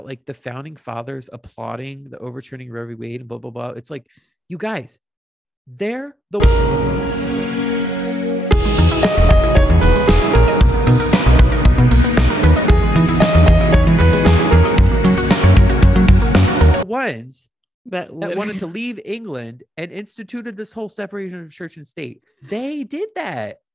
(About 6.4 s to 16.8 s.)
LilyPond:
<<
  \new Staff \with { instrumentName = "Grand piano" } { \time 4/4 \key e \lydian \tempo 4 = 115 ais'2.~ ais'8 r8 | gis'4 dis''8 dis''8 cis''8 b'8 gis'8 ais'8~ | ais'4. r2 r8 | gis'4 dis''8 dis''8 cis''8 b'8 gis'8 ais'8~ |
ais'4. r2 r8 | }
  \new Staff \with { instrumentName = "Synth arpeggio sound" } { \time 4/4 \key e \lydian r1 | e16 gis16 dis'16 e'16 gis'16 dis''16 gis'16 e'16 dis'16 gis16 e16 gis16 dis'16 e'16 gis'16 dis''16 | ais16 b16 dis'16 ais'16 b'16 dis''16 b'16 ais'16 dis'16 b16 ais16 b16 dis'16 ais'16 b'16 dis''16 | e16 gis16 dis'16 e'16 gis'16 dis''16 gis'16 e'16 dis'16 gis16 e16 gis16 dis'16 e'16 gis'16 dis''16 |
fis16 ais16 cis'16 fis'16 ais'16 cis''16 ais'16 fis'16 cis'16 ais16 fis16 ais16 cis'16 fis'16 ais'16 cis''16 | }
  \new Staff \with { instrumentName = "String machine" } { \time 4/4 \key e \lydian << { <fis ais cis'>1 | <e dis' fis' gis'>1 | ais1 | <e fis' gis'>1 |
<ais cis'>1 | } \\ { r1 | b1~ | b1~ | b1 |
r1 | } >> }
  \new Staff \with { instrumentName = "FM bass" } { \clef bass \time 4/4 \key e \lydian r1 | e,,16 r16 e,16 r8 e,,16 e,,16 r16 e,,16 e,16 e,,16 r16 e,,16 r16 ais,,16 r16 | b,,16 r16 b,16 r8 b,,16 b,,16 r16 b,,16 b,16 b,,16 r16 b,,16 r16 dis,16 r16 | e,16 r16 e16 r8 e,16 e,16 r16 e,16 e16 e,16 r16 e,16 r16 e,16 r16 |
fis,16 r16 fis16 r8 fis,16 fis,16 r16 fis,16 fis16 fis,16 r16 fis,16 r16 dis,16 r16 | }
  \new DrumStaff \with { instrumentName = "Drums" } \drummode { \time 4/4 <cymc bd>4 r4 r4 r4 | <cymc bd>8 hh16 hh16 sn8 <hh bd>16 hh16 <hh bd>8 hh16 hh16 sn8 hh16 hh16 | <hh bd>8 hh16 hh16 sn8 <hh bd>16 hh16 <hh bd>8 hh16 hh16 sn8 hh16 hh16 | <hh bd>8 hh16 hh16 sn8 <hh bd>16 hh16 <hh bd>8 hh16 hh16 sn8 hh16 hh16 |
<hh bd>8 hh16 hh16 sn8 <hh bd>16 hh16 <hh bd>8 <hh bd>16 hh16 sn8 hh16 hh16 | }
>>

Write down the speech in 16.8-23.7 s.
ones That, that wanted to leave England and instituted this whole separation of church and state. They did that.